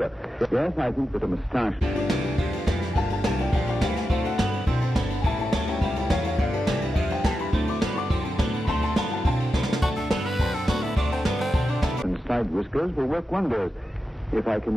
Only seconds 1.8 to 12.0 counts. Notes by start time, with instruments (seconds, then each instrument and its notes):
1.81 upright bass G1, steel-string acoustic guitar G2 D3 F3 B3 F4 G4, upright piano D4, kick, ride
1.93 upright piano A3 B3 C#4 F4, steel-string acoustic guitar B3 F4 G4, ride
1.97 steel-string acoustic guitar F3, upright piano D4
2.09 upright bass C2, steel-string acoustic guitar G2 D3 F3 B3 F4 G4, clean electric guitar E3, snare, ride
2.23 steel-string acoustic guitar F3 B3 F4 G4, ride
2.38 upright bass E2, clean electric guitar G2, steel-string acoustic guitar F3 B3 F4 G4, kick, ride
2.52 steel-string acoustic guitar F3 B3 F4 G4, ride
2.66 upright bass F2, steel-string acoustic guitar G2 D3 F3 B3 F4 G4, clean electric guitar E3, kick, snare, ride
2.81 steel-string acoustic guitar F3 B3 F4 G4, snare, ride
2.93 upright bass G1, steel-string acoustic guitar G2 D3 F3 A#3 D4 G4, upright piano A3 A#3 F4 F5 G#5, kick, ride
2.97 upright piano A5
3.10 steel-string acoustic guitar F3 A#3 D4 G4, upright piano F5 A5, ride
3.24 upright bass C2, steel-string acoustic guitar G2 D3 F3 A#3 D4 G4, clean electric guitar E3, upright piano F5 A5, snare, ride
3.38 steel-string acoustic guitar F3 A#3 D4 G4, upright piano A3 A#3 F4 D5 G5, ride
3.52 upright bass A#1, clean electric guitar G2, steel-string acoustic guitar F3 A#3 D4 G4, upright piano D5 G5, kick, ride
3.67 steel-string acoustic guitar F3 A#3 D4 G4, upright piano D5 G5, ride
3.81 upright bass D2, steel-string acoustic guitar G2 D3 F3 A#3 D4 G4, clean electric guitar E3, upright piano C5 F5, kick, snare, ride
3.95 steel-string acoustic guitar F3 A#3 D4 G4, upright piano C5 F5, snare, ride
4.09 upright bass D2, steel-string acoustic guitar D3 F#3 C4 D4 A4, upright piano F#3 C4 E4 C5 F5, clean electric guitar A3, kick, ride
4.24 steel-string acoustic guitar C4 D4 A4, upright piano F#5, ride
4.38 upright bass G2, steel-string acoustic guitar D3 F#3 C4 D4 A4, clean electric guitar B3, snare, ride
4.52 steel-string acoustic guitar C4 D4 A4, ride
4.67 upright bass B2, clean electric guitar D3, steel-string acoustic guitar F#3 C4 D4 A4, upright piano F#3 C4 E4, kick, ride
4.81 steel-string acoustic guitar C4 D4 A4, ride
4.95 upright bass G1, steel-string acoustic guitar D3 F#3 C4 D4 A4, clean electric guitar B3, kick, snare, ride
5.09 steel-string acoustic guitar C4 D4 A4, ride
5.21 upright bass A1, steel-string acoustic guitar A2 E3 G3 C#4, upright piano G#5, kick, ride
5.26 steel-string acoustic guitar E4 A4, upright piano E5 A5
5.38 steel-string acoustic guitar G3 C#4 E4 A4, upright piano E5 A5, ride
5.52 upright bass D2, steel-string acoustic guitar A2 E3 G3 C#4 E4 A4, clean electric guitar F#3, upright piano E5 A5, snare, ride
5.67 upright piano G3 B3 C#4 E5 G5, steel-string acoustic guitar G3 C#4 E4 A4, ride
5.81 upright bass C#2, clean electric guitar A2, steel-string acoustic guitar G3 C#4 E4 A4, upright piano E5 G5, kick, ride
5.96 steel-string acoustic guitar G3 C#4 E4 A4, upright piano E5 G5, ride
6.10 upright bass E2, steel-string acoustic guitar A2 E3 G3 C#4 E4 A4, clean electric guitar F#3, upright piano C#5 F5, kick, snare, ride
6.24 steel-string acoustic guitar G3 C#4 E4 A4, upright piano C#5 F5, ride
6.38 upright bass G1, steel-string acoustic guitar G2 D3 F3 B3 D4 G4, upright piano F3 A3 B3 D5 F5, kick, ride
6.53 steel-string acoustic guitar F3 B3 D4 G4, upright piano A4 D5, ride
6.67 upright bass C2, steel-string acoustic guitar G2 D3 F3 B3 D4 G4, clean electric guitar E3, snare, ride
6.81 steel-string acoustic guitar F3 B3 D4 G4, ride
6.94 upright bass E2, clean electric guitar G2, steel-string acoustic guitar F3 B3 D4 G4, upright piano D#5, kick, ride
6.98 upright piano E5
7.10 steel-string acoustic guitar F3 B3 D4 G4, upright piano G5, ride
7.24 upright bass F2, steel-string acoustic guitar G2 D3 F3 B3 D4 G4, clean electric guitar E3, upright piano A5, kick, snare, ride
7.39 steel-string acoustic guitar F3 B3 D4 G4, upright piano B5, ride
7.52 upright bass D2, steel-string acoustic guitar D3 F#3 C4 D4 A4, upright piano E3 F#3, clean electric guitar A3, kick, ride
7.67 steel-string acoustic guitar C4 D4 A4, upright piano D6, ride
7.81 upright bass G2, steel-string acoustic guitar D3 F#3 C4 D4 A4, clean electric guitar B3, snare, ride
7.94 steel-string acoustic guitar C4 D4 A4, upright piano C#6, ride
7.98 upright piano D6
8.09 upright bass F#2, clean electric guitar D3, upright piano E3 F#3 C4, steel-string acoustic guitar F#3 C4 D4 A4, kick, ride
8.24 steel-string acoustic guitar C4 D4 A4, ride
8.38 upright bass A2, steel-string acoustic guitar D3 F#3 C4 D4 A4, clean electric guitar B3, kick, snare, ride
8.52 steel-string acoustic guitar C4 D4 A4, ride
8.65 upright bass D2, steel-string acoustic guitar D3 F#3 C4 D4 A4, clean electric guitar A3, upright piano A5 B5, kick, ride
8.69 upright piano C6
8.81 steel-string acoustic guitar C4 D4 A4, upright piano A5 C6, ride
8.96 upright bass G2, steel-string acoustic guitar D3 F#3 C4 D4 A4, clean electric guitar B3, upright piano F5 A5, snare, ride
9.10 upright piano E3 F#3 F5 A5, steel-string acoustic guitar C4 D4 A4, ride
9.25 upright bass B2, clean electric guitar D3, steel-string acoustic guitar F#3 C4 D4 A4, upright piano F5 A5, kick, ride
9.39 steel-string acoustic guitar C4 D4 A4, ride
9.54 upright bass C3, steel-string acoustic guitar D3 F#3 C4 D4 A4, clean electric guitar B3, kick, snare
9.63 snare
9.68 steel-string acoustic guitar C4 D4 A4
9.73 snare
9.82 upright bass D2, steel-string acoustic guitar D3 F#3 C4 D4 A4, clean electric guitar A3, tenor saxophone F#4, upright piano D5 F#5 A5, kick, ride
9.96 steel-string acoustic guitar C4 D4 A4, tenor saxophone A4, upright piano D5 A5, ride
10.10 upright bass G2, steel-string acoustic guitar D3 F#3 C4 D4 A4, clean electric guitar B3, tenor saxophone A4, upright piano D5 F#5 A5, snare, ride
10.25 steel-string acoustic guitar C4 D4 A4, tenor saxophone B4, upright piano D5 F#5 B5, ride
10.39 upright bass F#2, clean electric guitar D3, steel-string acoustic guitar F#3 C4 D4 A4, upright piano D5 F#5 A5, kick, ride
10.53 steel-string acoustic guitar C4 D4 A4, tenor saxophone A4, upright piano D5 A5, ride
10.68 upright bass A2, steel-string acoustic guitar D3 F#3 C4 D4 A4, clean electric guitar B3, tenor saxophone F#4, upright piano D5 F#5 A5, kick, snare, ride
10.82 steel-string acoustic guitar C4 D4 A4, tenor saxophone E4, upright piano F#5 A5, ride
10.96 upright bass D2, steel-string acoustic guitar D3 F#3 C4 D4 A4, clean electric guitar A3, tenor saxophone D4, upright piano D5 F#5 C6, kick, ride
11.11 tenor saxophone C4, steel-string acoustic guitar C4 D4 A4, upright piano D5 F#5 A5, ride
11.25 upright bass G2, steel-string acoustic guitar D3 F#3 C4 D4 A4, clean electric guitar B3, tenor saxophone B3, upright piano D5 F#5 A5, snare, ride
11.39 tenor saxophone C4, steel-string acoustic guitar C4 D4 A4, upright piano D5 A5, ride
11.53 upright bass B2, clean electric guitar D3, steel-string acoustic guitar F#3 C4 D4 A4, upright piano D5 F#5 A5, kick, ride
11.68 steel-string acoustic guitar C4 D4 A4, tenor saxophone D4, upright piano F#5 A5, ride
11.82 upright bass C3, steel-string acoustic guitar D3 F#3 C4 D4 A4, clean electric guitar B3, tenor saxophone E4, upright piano D5 F#5 A5, kick, snare, ride
11.96 steel-string acoustic guitar C4 D4 A4, tenor saxophone D4, upright piano D5 F#5 A5, snare, ride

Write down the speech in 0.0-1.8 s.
sir. Yes, I think that a moustache